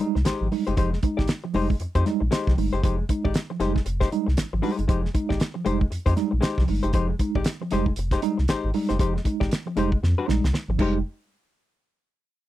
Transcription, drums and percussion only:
0.00 closed hi-hat medium
0.16 snare soft
0.25 snare loud
0.25 closed hi-hat loud
0.52 open hi-hat medium
0.67 closed hi-hat medium
0.77 kick loud
0.77 closed hi-hat medium
0.93 snare soft
1.03 kick loud
1.03 closed hi-hat medium
1.19 kick medium
1.19 snare soft
1.28 snare loud
1.28 closed hi-hat loud
1.54 open hi-hat medium
1.70 kick medium
1.80 closed hi-hat medium
1.95 kick medium
1.95 closed hi-hat soft
2.06 snare soft
2.06 closed hi-hat medium
2.32 snare loud
2.32 closed hi-hat loud
2.47 kick loud
2.47 snare soft
2.58 open hi-hat medium
2.73 closed hi-hat medium
2.84 kick loud
2.84 closed hi-hat medium
3.09 kick medium
3.09 closed hi-hat medium
3.25 kick loud
3.34 snare loud
3.34 closed hi-hat loud
3.60 snare soft
3.60 closed hi-hat medium
3.76 kick medium
3.76 snare soft
3.86 closed hi-hat loud
4.01 kick medium
4.01 snare soft
4.01 closed hi-hat medium
4.12 closed hi-hat medium
4.28 snare soft
4.37 snare loud
4.37 closed hi-hat loud
4.63 open hi-hat medium
4.79 closed hi-hat medium
4.89 kick loud
4.89 closed hi-hat medium
5.05 snare soft
5.15 kick loud
5.15 closed hi-hat medium
5.30 kick medium
5.30 snare soft
5.40 snare loud
5.40 closed hi-hat loud
5.66 closed hi-hat medium
5.81 kick medium
5.92 closed hi-hat medium
6.06 kick loud
6.06 closed hi-hat medium
6.17 snare soft
6.17 closed hi-hat medium
6.42 snare loud
6.42 closed hi-hat medium
6.58 kick loud
6.58 snare soft
6.68 open hi-hat medium
6.83 closed hi-hat medium
6.93 kick loud
6.93 closed hi-hat medium
7.19 kick medium
7.19 closed hi-hat medium
7.35 kick loud
7.44 snare loud
7.44 closed hi-hat loud
7.71 snare soft
7.71 closed hi-hat medium
7.86 kick medium
7.96 closed hi-hat medium
8.11 kick medium
8.11 snare soft
8.11 closed hi-hat soft
8.22 closed hi-hat medium
8.38 snare soft
8.48 snare loud
8.48 closed hi-hat loud
8.74 open hi-hat medium
8.89 snare soft
8.89 closed hi-hat medium
8.99 kick loud
8.99 closed hi-hat medium
9.17 snare soft
9.25 kick medium
9.25 closed hi-hat medium
9.41 kick loud
9.41 snare soft
9.51 snare loud
9.51 closed hi-hat loud
9.77 closed hi-hat medium
9.92 kick medium
10.04 snare medium
10.29 snare medium
10.44 snare medium
10.54 snare medium
10.79 kick medium
10.79 crash medium

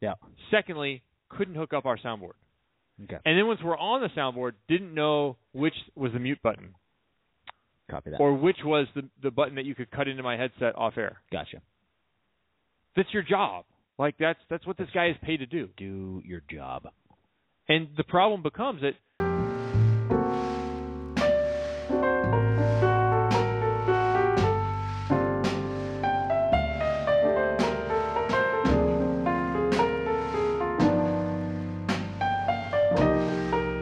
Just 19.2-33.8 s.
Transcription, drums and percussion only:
20.09 brush sweep soft
21.17 brush sweep soft
21.17 snare soft
21.17 hi-hat pedal soft
22.24 brush sweep soft
23.31 brush sweep soft
23.31 snare soft
23.31 hi-hat pedal soft
24.37 brush sweep soft
24.37 snare soft
25.44 brush sweep soft
25.44 snare soft
25.44 hi-hat pedal medium
26.52 brush sweep soft
27.59 brush sweep soft
27.59 snare soft
27.59 hi-hat pedal soft
28.29 snare soft
28.65 brush sweep soft
28.65 snare soft
29.72 brush sweep soft
29.72 snare soft
29.72 hi-hat pedal medium
30.80 brush sweep soft
30.80 snare soft
31.89 brush sweep soft
31.89 snare soft
31.89 hi-hat pedal soft
32.96 brush sweep soft
32.96 snare soft

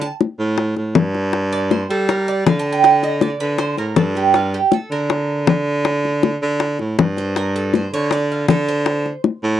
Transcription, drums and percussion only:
0.02 high bongo soft
0.21 high bongo medium
0.58 high bongo medium
0.77 high bongo soft
0.95 high bongo medium
0.95 low bongo loud
1.15 high bongo soft
1.33 high bongo medium
1.71 high bongo medium
2.09 high bongo medium
2.46 high bongo medium
2.46 low bongo medium
2.84 high bongo medium
3.03 high bongo soft
3.21 high bongo medium
3.58 high bongo medium
3.77 high bongo soft
3.96 high bongo medium
3.96 low bongo medium
4.15 high bongo soft
4.34 high bongo medium
4.72 high bongo medium
5.10 high bongo medium
5.47 high bongo medium
5.47 low bongo medium
5.85 high bongo medium
6.05 high bongo soft
6.23 high bongo medium
6.60 high bongo medium
6.79 high bongo soft
6.99 high bongo medium
6.99 low bongo medium
7.17 high bongo soft
7.36 high bongo medium
7.74 high bongo medium
8.11 high bongo medium
8.48 high bongo medium
8.48 low bongo medium
8.86 high bongo medium
9.06 high bongo soft
9.24 high bongo medium

